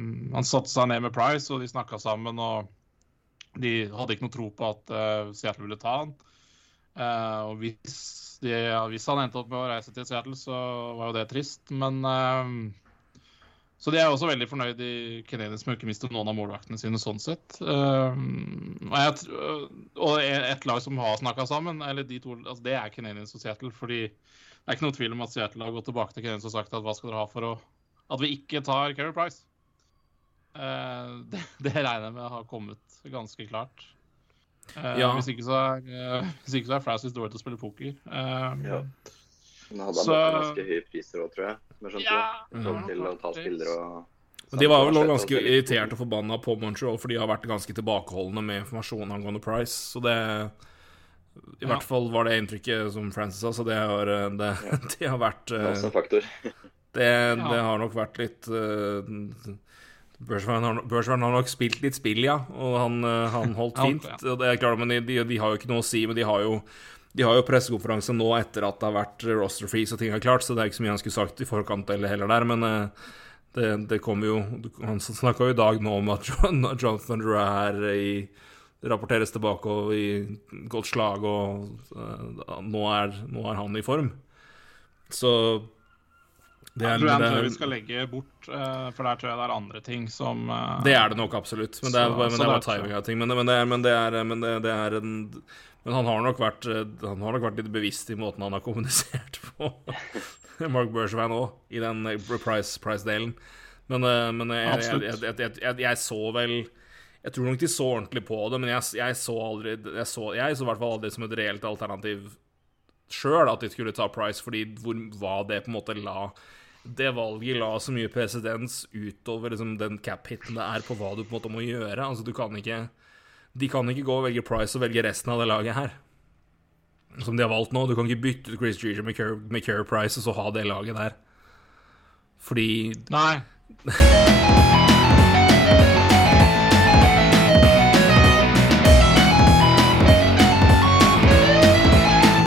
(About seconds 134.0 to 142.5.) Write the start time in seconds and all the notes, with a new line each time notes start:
Already playing: E2 B2 E3 C#5
134.11 E1 D#5
134.26 C#2 E5, snare, open hi-hat
134.41 E1 G#5
134.49 kick
134.57 E1, kick, open hi-hat
134.71 E1 E2 B2 E3 B5
134.87 E1 E2 B2 E3, snare, open hi-hat
135.03 E1 A5
135.10 kick
135.18 F#1 F#2 C#3 F#3, kick, open hi-hat
135.33 F#1 F#5
135.48 E1 E5, snare, open hi-hat
135.64 F#1 D#5
135.71 kick
135.79 F#1 C#5, kick, open hi-hat
135.94 F#1 F#2 C#3 F#3 A5
136.09 F#1 F#2 C#3 F#3 F#5, snare, open hi-hat
136.25 A1 A2 E3 A3 G#5
136.32 kick
136.40 A1 A5, kick, open hi-hat
136.56 A1
136.70 F#1, snare, open hi-hat
136.85 A1 G#5
136.94 kick
137.01 A1 A2 E3 A3 F#5, kick, open hi-hat
137.16 A1 A2 E3 A3 E5
137.31 A1, snare, open hi-hat
137.46 A1 D#5
137.55 kick
137.62 B1 B2 F#3 B3, kick, open hi-hat
137.77 B1 F#5
137.92 A1 C#5, snare, open hi-hat
138.08 B1 D#5
138.16 kick
138.24 B1, kick, open hi-hat
138.39 B1 B2 F#3 B3
138.54 B1 B2 F#3 B3, snare, open hi-hat
138.69 D#2, snare
138.85 E1 E2 B2 E3 D#5, kick, crash, splash
139.00 E1 E5
139.15 C#2 F#5, snare, open hi-hat
139.31 E1 G#5
139.39 kick
139.47 E1, kick, open hi-hat
139.61 E1 E2 B2 E3 B5
139.77 E1 E2 B2 E3, snare, open hi-hat
139.93 E1
140.00 kick
140.06 F#1 F#2 C#3 F#3 D#5, kick, open hi-hat
140.22 F#1 E5
140.37 E1 F#5, snare, open hi-hat
140.52 F#1 A5
140.62 kick
140.69 F#1, kick, open hi-hat
140.83 F#1 F#2 C#3 F#3 C#6
141.00 G#1 F#2 C#3 F#3, snare, open hi-hat
141.15 A1 A2 E3 A3
141.23 kick
141.28 A1 C#5, kick, open hi-hat
141.43 A1 D#5
141.62 F#1, snare, open hi-hat
141.74 A1 E5
141.85 kick
141.92 A1 A2 E3 A3, kick, open hi-hat
142.05 A1 A3 G#5
142.10 A2 E3
142.21 A1 A5, snare, open hi-hat
142.38 A1